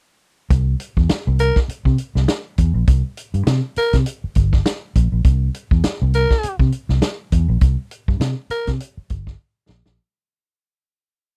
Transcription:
0.50 fingered electric bass C2, kick, closed hi-hat
0.80 closed hi-hat
0.97 fingered electric bass E2, kick
1.09 muted fingered electric bass stroke, snare, closed hi-hat
1.27 fingered electric bass C2
1.39 tenor saxophone A#4, closed hi-hat
1.56 kick, snare
1.68 muted fingered electric bass stroke, closed hi-hat
1.85 fingered electric bass C3, kick
1.98 closed hi-hat
2.15 fingered electric bass C2, snare
2.28 snare, closed hi-hat
2.58 fingered electric bass E2, kick, closed hi-hat
2.74 fingered electric bass A#1
2.87 fingered electric bass C2, kick, closed hi-hat
3.17 closed hi-hat
3.34 fingered electric bass G2, closed hi-hat
3.47 fingered electric bass C3, snare, closed hi-hat
3.76 tenor saxophone A#4, muted fingered electric bass stroke, closed hi-hat
3.93 fingered electric bass C3, kick, snare, closed hi-hat
4.06 closed hi-hat
4.24 muted fingered electric bass stroke
4.35 fingered electric bass G1, kick, closed hi-hat
4.52 kick, snare
4.66 snare, closed hi-hat
4.95 fingered electric bass A#1, kick, closed hi-hat
5.12 fingered electric bass A#1
5.24 fingered electric bass C2, kick, closed hi-hat
5.54 closed hi-hat
5.71 fingered electric bass E2, kick
5.84 muted fingered electric bass stroke, snare, closed hi-hat
6.02 fingered electric bass C2
6.14 tenor saxophone A#4, closed hi-hat
6.30 kick, snare
6.43 muted fingered electric bass stroke, closed hi-hat
6.59 fingered electric bass C3, kick
6.72 closed hi-hat
6.89 fingered electric bass C2, snare
7.02 snare, closed hi-hat
7.32 fingered electric bass E2, kick, closed hi-hat
7.48 fingered electric bass A#1
7.61 fingered electric bass C2, kick, closed hi-hat
7.91 closed hi-hat
8.08 fingered electric bass G2, kick
8.20 fingered electric bass C3, snare, closed hi-hat
8.50 tenor saxophone A#4, muted fingered electric bass stroke, closed hi-hat
8.67 fingered electric bass C3, kick, snare, closed hi-hat
8.80 closed hi-hat
8.97 muted fingered electric bass stroke
9.10 fingered electric bass G1, kick, closed hi-hat
9.27 kick, snare
9.69 fingered electric bass A#1, snare
9.86 fingered electric bass A#1, snare

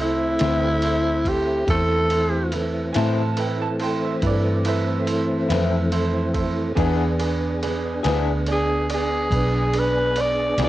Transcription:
Already playing: fingered electric bass C2, tonewheel organ A3 C4 E4
0.00 grand piano E4 A4 C5, tenor saxophone E4
0.39 fingered electric bass D2, clean electric guitar E3 C4 E4, grand piano E4 A4 C5, snare, ride
0.44 clean electric guitar A2
0.82 grand piano E4 A4 C5, ride
1.25 grand piano E4 A4 C5, tenor saxophone G4, kick, ride
1.66 fingered electric bass E2, tonewheel organ E3 A3 C4, grand piano E4 A4 C5, tenor saxophone A4, kick, ride
2.10 grand piano E4 A4 C5, ride
2.52 grand piano E4 A4 B4, snare, ride
2.93 fingered electric bass A2, clean electric guitar E3 C4 E4, grand piano E4 A4 C5, upright piano G#5, snare, ride
2.97 clean electric guitar A2, upright piano A5
3.37 grand piano E4 A4 B4, upright piano G5, ride
3.62 upright piano A5
3.79 grand piano E4 A4 C5, upright piano G5, ride
4.04 upright piano E5
4.22 fingered electric bass G2, grand piano E4 A4 B4, kick, snare, ride
4.26 upright piano D5
4.65 grand piano E4 A4 B4, upright piano C5 E5, ride
5.07 grand piano E4 A4 C5, ride
5.49 fingered electric bass F2, clean electric guitar A2 E3 C4 E4, grand piano E4 A4 B4, snare, ride
5.92 grand piano E4 A4 C5, ride
6.34 grand piano E4 A4 C5, kick, ride
6.75 fingered electric bass E2, clean electric guitar E3 B3 D4 G#4, tonewheel organ B3 D4 G#4, grand piano D4 G#4 B4, kick, ride
7.19 grand piano D4 G#4 B4, ride
7.62 grand piano D4 G#4 B4, snare, ride
8.03 fingered electric bass D2, clean electric guitar E3 B3 D4 G#4, grand piano D4 G#4 B4, snare, ride
8.47 grand piano D4 G#4 D5, ride
8.52 tenor saxophone G#4
8.90 grand piano D4 G#4 D5, ride
8.94 tenor saxophone G#4
9.31 fingered electric bass B1, grand piano D4 G#4 B4, kick, ride
9.74 grand piano D4 G#4 B4, ride
9.79 tenor saxophone B4
10.16 grand piano D4 G#4 D5, ride
10.21 tenor saxophone D5
10.58 fingered electric bass C2, clean electric guitar E3 B3 D4 G#4, grand piano D4 G#4 B4, snare, ride
10.64 tenor saxophone D5

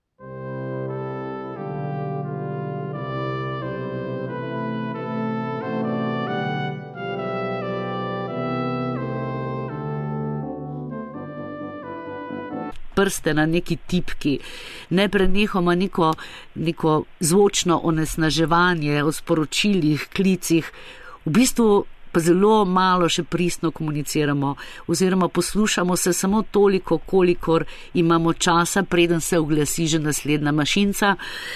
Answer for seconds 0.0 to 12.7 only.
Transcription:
0.21 tuba C2, trombone C3, french horn G3, flugelhorn E4, trumpet C5
0.89 trumpet A4
1.56 tuba B1, trombone D3, french horn G3, flugelhorn F4, trumpet G4
2.23 trombone D3, french horn G3, trumpet F4, flugelhorn F4
2.94 tuba C2, trombone C3, french horn G3, flugelhorn E4, trumpet D5
3.62 tuba B1, trombone C3, french horn G3, flugelhorn E4, trumpet C5
4.28 tuba A1, trombone C3, french horn A3, flugelhorn E4, trumpet B4
4.94 trombone C3, french horn A3, flugelhorn E4, trumpet A4
5.61 tuba A1, trombone C3, french horn A3, flugelhorn F#4, trumpet C5
5.84 trumpet D5
6.27 tuba B1, trombone D3, french horn G3, flugelhorn G4, trumpet F#5
6.95 tuba B1, trombone F3, french horn G3, flugelhorn G4, trumpet F5
7.17 trumpet E5
7.62 trombone F3, french horn G3, flugelhorn G4, trumpet D5
8.28 tuba C2, trombone E3, french horn B3, flugelhorn G4, trumpet E5
8.97 trombone D#3, french horn A3, flugelhorn G4, trumpet C5
9.68 tuba D2, trombone D3, french horn A3, flugelhorn G4, trumpet A4
10.42 trombone D3, french horn C4, flugelhorn F#4
10.67 french horn B3
10.91 french horn A3, trumpet C5
11.14 tuba G1, trombone B3, french horn D4, trumpet D5
11.37 tuba G1, trombone B3, french horn D4
11.59 tuba G1, trombone B3, french horn D4
11.82 tuba G1, trombone B3, french horn D4, flugelhorn E4, trumpet B4
12.05 tuba G1, trombone B3, flugelhorn D4, french horn D4
12.28 tuba G1, trombone B3, french horn D4, flugelhorn E4
12.51 tuba A1, trombone C4, french horn D4, flugelhorn F#4, trumpet A4

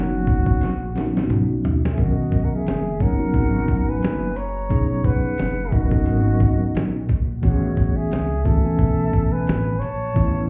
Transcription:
Already playing: upright bass F#1, tine electric piano F#3 B3 C#4 D#4 C#5, flugelhorn F#4
0.27 kick, closed hi-hat
0.46 kick
0.61 upright bass A#1, snare, closed hi-hat
0.95 tine electric piano F#3 B3 C#4 D#4 F#4, snare, closed hi-hat
1.17 snare
1.30 upright bass B1, closed hi-hat, mid tom
1.65 closed hi-hat, floor tom
1.85 snare
1.91 flugelhorn G#4, flute E5
1.98 upright bass B1, tine electric piano D#3 F#3 B3 C#4 A#4, flugelhorn F#4, flute D#5, kick, closed hi-hat
2.32 kick, closed hi-hat
2.44 flugelhorn A#4, flute F#5
2.52 flugelhorn G#4, flute E5, muted upright bass stroke
2.66 upright bass F#1, snare, closed hi-hat
2.99 tine electric piano F#3 B3 C#4 D#4 C#5, flugelhorn A#4, flute F#5, kick, closed hi-hat
3.18 tine electric piano F#3 B3 C#4 D#4 F#4
3.34 upright bass G#1, kick, closed hi-hat
3.68 kick, closed hi-hat
3.89 flugelhorn B4, flute G#5
4.02 upright bass F#1, snare, closed hi-hat
4.36 flugelhorn C#5, flute A#5, closed hi-hat
4.69 upright bass B1, tine electric piano F#3 B3 C#4 D#4 G#4, kick, closed hi-hat
5.04 flugelhorn B4, flute F#5, kick, closed hi-hat
5.25 muted upright bass stroke
5.38 upright bass F#1, snare, closed hi-hat
5.72 tine electric piano F#3 B3 C#4 D#4 A#4, flugelhorn F#4, flute D#5, kick, closed hi-hat
5.91 tine electric piano F#3 B3 C#4 D#4 A4, kick
5.99 tine electric piano A#4
6.06 upright bass G#1, closed hi-hat
6.40 kick, closed hi-hat
6.61 muted upright bass stroke
6.75 upright bass A#1, snare, closed hi-hat
7.09 upright bass A#1, kick, closed hi-hat
7.42 upright bass A1, tine electric piano E3 A3 B3 C#4 F#4, flugelhorn F#4, flute C#5, kick, closed hi-hat
7.50 tine electric piano G#4
7.77 kick, closed hi-hat
7.96 flugelhorn G#4, flute E5, muted upright bass stroke
8.11 upright bass C#2, snare, closed hi-hat
8.44 tine electric piano E3 A3 B3 C#4 F#4, flugelhorn A4, flute E5, kick, closed hi-hat
8.64 tine electric piano E3 A3 B3 C#4 G#5, muted upright bass stroke
8.79 upright bass B1, kick, closed hi-hat
9.13 kick, closed hi-hat
9.32 flugelhorn B4, flute G#5
9.47 upright bass A1, snare, closed hi-hat
9.79 upright bass A#1, flugelhorn C#5, flute A5, closed hi-hat
10.14 upright bass A1, tine electric piano E3 A3 B3 C#4 E4, kick, closed hi-hat

